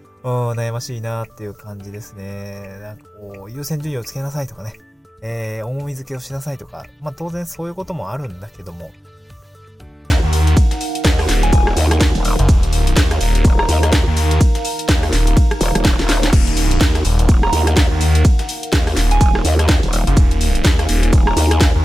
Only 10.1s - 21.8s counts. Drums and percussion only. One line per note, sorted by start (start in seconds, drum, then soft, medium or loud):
10.33 open hi-hat loud
10.33 shaker medium
10.47 snare medium
10.47 closed hi-hat medium
10.57 kick loud
10.57 ride medium
10.57 shaker medium
10.71 snare medium
10.71 closed hi-hat medium
10.81 open hi-hat loud
10.81 shaker medium
10.95 closed hi-hat medium
11.05 kick loud
11.05 snare loud
11.05 ride medium
11.05 shaker medium
11.19 cross-stick medium
11.19 open hi-hat medium
11.29 snare medium
11.29 open hi-hat loud
11.29 shaker medium
11.43 closed hi-hat medium
11.53 kick loud
11.53 ride medium
11.53 shaker medium
11.67 cross-stick medium
11.67 snare soft
11.77 open hi-hat loud
11.77 shaker medium
11.91 cross-stick medium
11.91 closed hi-hat medium
12.01 kick loud
12.01 snare loud
12.01 ride medium
12.01 shaker medium
12.15 closed hi-hat soft
12.25 open hi-hat loud
12.25 shaker medium
12.39 closed hi-hat medium
12.49 kick loud
12.49 ride medium
12.49 shaker medium
12.63 closed hi-hat medium
12.73 open hi-hat loud
12.73 shaker medium
12.87 closed hi-hat medium
12.96 kick loud
12.96 snare loud
12.96 ride medium
12.96 shaker medium
13.11 cross-stick medium
13.11 snare medium
13.11 closed hi-hat medium
13.21 open hi-hat loud
13.21 shaker medium
13.35 closed hi-hat medium
13.45 kick loud
13.45 ride medium
13.45 shaker medium
13.59 cross-stick medium
13.69 open hi-hat loud
13.69 shaker medium
13.83 cross-stick medium
13.83 closed hi-hat medium
13.93 kick loud
13.93 snare loud
13.93 ride medium
13.93 shaker medium
14.17 open hi-hat loud
14.17 shaker medium
14.31 snare medium
14.31 closed hi-hat medium
14.41 kick loud
14.41 ride medium
14.41 shaker medium
14.55 snare medium
14.55 closed hi-hat medium
14.65 open hi-hat loud
14.65 shaker medium
14.79 closed hi-hat medium
14.89 kick loud
14.89 snare loud
14.89 ride medium
14.89 shaker medium
15.03 cross-stick medium
15.03 open hi-hat medium
15.13 snare medium
15.13 open hi-hat loud
15.13 shaker medium
15.27 closed hi-hat medium
15.37 kick loud
15.37 ride medium
15.37 shaker medium
15.51 cross-stick medium
15.51 closed hi-hat soft
15.61 open hi-hat loud
15.61 shaker medium
15.75 cross-stick medium
15.75 closed hi-hat medium
15.85 kick loud
15.85 snare loud
15.85 ride medium
15.85 shaker medium
15.99 snare medium
15.99 closed hi-hat soft
16.09 snare medium
16.09 open hi-hat loud
16.09 shaker medium
16.23 snare medium
16.23 closed hi-hat medium
16.33 kick loud
16.33 crash medium
16.33 ride medium
16.33 shaker medium
16.47 closed hi-hat medium
16.57 open hi-hat loud
16.57 shaker medium
16.71 closed hi-hat medium
16.81 kick loud
16.81 snare loud
16.81 ride medium
16.81 shaker medium
16.95 cross-stick medium
16.95 snare medium
16.95 closed hi-hat medium
17.05 open hi-hat loud
17.05 shaker medium
17.19 closed hi-hat medium
17.29 kick loud
17.29 ride medium
17.29 shaker medium
17.43 cross-stick medium
17.53 open hi-hat loud
17.53 shaker medium
17.67 cross-stick medium
17.67 closed hi-hat medium
17.77 kick loud
17.77 snare loud
17.77 ride medium
17.77 shaker medium
18.01 open hi-hat loud
18.01 shaker medium
18.15 snare medium
18.15 closed hi-hat medium
18.25 kick loud
18.25 ride medium
18.25 shaker medium
18.39 snare medium
18.39 closed hi-hat medium
18.49 open hi-hat loud
18.49 shaker medium
18.63 closed hi-hat medium
18.73 kick loud
18.73 snare loud
18.73 ride medium
18.73 shaker medium
18.87 cross-stick medium
18.87 open hi-hat medium
18.97 snare medium
18.97 open hi-hat loud
18.97 shaker medium
19.11 closed hi-hat medium
19.21 kick loud
19.21 ride medium
19.21 shaker medium
19.35 cross-stick medium
19.35 snare soft
19.45 open hi-hat loud
19.45 shaker medium
19.59 cross-stick medium
19.59 closed hi-hat medium
19.69 kick loud
19.69 snare loud
19.69 ride medium
19.69 shaker medium
19.83 closed hi-hat soft
19.93 open hi-hat loud
19.93 shaker medium
20.07 closed hi-hat medium
20.17 kick loud
20.17 ride medium
20.17 shaker medium
20.31 closed hi-hat medium
20.41 open hi-hat loud
20.41 shaker medium
20.55 closed hi-hat medium
20.65 kick loud
20.65 snare loud
20.65 ride medium
20.65 shaker medium
20.79 cross-stick medium
20.79 snare medium
20.79 closed hi-hat medium
20.89 open hi-hat loud
20.89 shaker medium
21.03 closed hi-hat medium
21.13 kick loud
21.13 ride medium
21.13 shaker medium
21.27 cross-stick medium
21.37 open hi-hat loud
21.37 shaker medium
21.51 cross-stick medium
21.51 closed hi-hat medium
21.61 kick loud
21.61 snare loud
21.61 ride medium
21.61 shaker medium